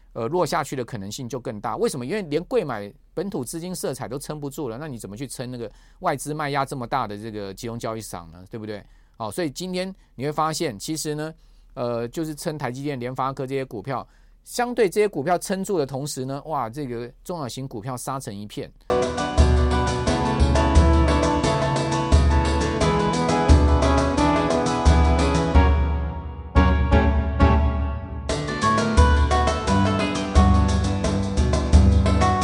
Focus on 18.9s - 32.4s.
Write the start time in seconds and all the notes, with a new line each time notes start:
Already playing: B2 F#3 B3 D4 F#4 F#5
18.90 B4 D5
19.02 muted cavaquinho stroke, pandeiro, tamborim, maracas
19.17 F#3 B3 D4 B4 D5 F#5, pandeiro, maracas
19.38 F#2 B2, pandeiro, tamborim, maracas, surdo
19.56 B4 D5 F#5, pandeiro, maracas
19.70 F#3 B3 D4 B4 D5 F#5, pandeiro
19.86 B2 B4 D5 F#5, pandeiro, maracas
20.06 C#3 A3 B3 E4 A4 B4 C#5 A5, pandeiro, tamborim, maracas, surdo
20.24 A3 B3 E4 B4 C#5 A5, pandeiro, maracas
20.39 C#4, muted cavaquinho stroke, pandeiro, surdo
20.55 C#3 A3 B3 E4 B4 C#5 A5, pandeiro, tamborim, maracas
20.75 E3 E4, pandeiro, maracas, surdo
20.93 B4 C#5 A5, pandeiro, maracas
21.07 A3 B3 D4 E4 A4 B4 C#5 A5, pandeiro, tamborim
21.23 B4 C#5 A5, pandeiro, tamborim, maracas
21.43 C#3 A3 B3 E4 A4 B4 C#5 A5, pandeiro, maracas, surdo
21.62 B4 C#5 A5, pandeiro, tamborim, maracas
21.76 A3 B3 E4, muted cavaquinho stroke, pandeiro, tamborim, maracas
21.92 B4 C#5 A5, pandeiro, maracas
22.12 C#3, pandeiro, tamborim, maracas, surdo
22.30 A3 B3 E4 B4 C#5 A5, pandeiro, maracas
22.44 A4 B4 C#5 A5, pandeiro
22.59 D3 B4 C#5 A5, pandeiro, maracas
22.74 A3
22.80 E3 G#3 B3 D4 G#4 B4 E5, pandeiro, tamborim, maracas, surdo
22.98 G#4 B4 E5, pandeiro, maracas
23.13 B3, muted cavaquinho stroke, pandeiro, maracas
23.28 E3 B3 D4 G#4 B4 E5, pandeiro, tamborim, maracas
23.48 B2 D4, pandeiro, maracas, surdo
23.68 G#4 B4 E5, pandeiro, maracas
23.82 B3 C#4 D4 G#4 B4 E5, pandeiro, tamborim, maracas
23.98 G#4 B4 E5, pandeiro, tamborim, maracas
24.17 E3 D4 G#4 B4 E5, pandeiro, maracas, surdo
24.36 B3 D4 G#4 B4 E5, pandeiro, tamborim, maracas
24.49 B3, muted cavaquinho stroke, pandeiro, tamborim, maracas
24.66 G#4 B4 E5, pandeiro, maracas
24.86 B2 E3 B3 D4 G#4, pandeiro, tamborim, maracas, surdo
25.04 G#4 B4 E5, pandeiro, maracas
25.19 B3 C#4 D4 G#4 B4 E5, pandeiro, maracas
25.34 E3 G#4 B4 E5, pandeiro, maracas
25.54 F#2 F#3 A#3 C#4 F#4 A#4 C#5, surdo
26.55 F#2 F#3 A#3 C#4 F#4 A#4 C#5, surdo
26.91 A2 G3 A3 C#4 G4 A4 C#5, surdo
27.40 A2 G3 A3 C#4 G4 A4 C#5, surdo
28.29 D3, pandeiro, tamborim, maracas, surdo
28.47 A3 B3 F#4 D5, pandeiro, maracas
28.62 A2 C#5, pandeiro, maracas
28.78 A3 B3 F#4 A#4, pandeiro, tamborim, maracas
28.97 A2 D3 B4, pandeiro, maracas, surdo
29.16 D4, pandeiro, maracas
29.31 A3 B3 F#4, pandeiro, tamborim, maracas
29.47 A4, pandeiro, tamborim, maracas
29.67 G2 F#3 B3 D4 B4, pandeiro, maracas, surdo
29.85 A4, pandeiro, tamborim, maracas
29.99 F#3 B3 D4 G#4, pandeiro, tamborim
30.15 G4, pandeiro, maracas
30.35 G2 D3 F#4, pandeiro, tamborim, maracas, surdo
30.54 F#3 B3 D4, pandeiro, maracas
30.69 pandeiro, maracas
30.84 E3 B3 D4, pandeiro, maracas
31.04 G2, pandeiro, tamborim, maracas, surdo
31.23 pandeiro, maracas
31.37 B2, pandeiro, maracas, surdo
31.53 E3 B3 D4, pandeiro, tamborim, maracas
31.73 G2, pandeiro, maracas, surdo
31.92 pandeiro, maracas
32.06 E3 B3 D4 A4, pandeiro, tamborim
32.21 F#4, pandeiro, tamborim, maracas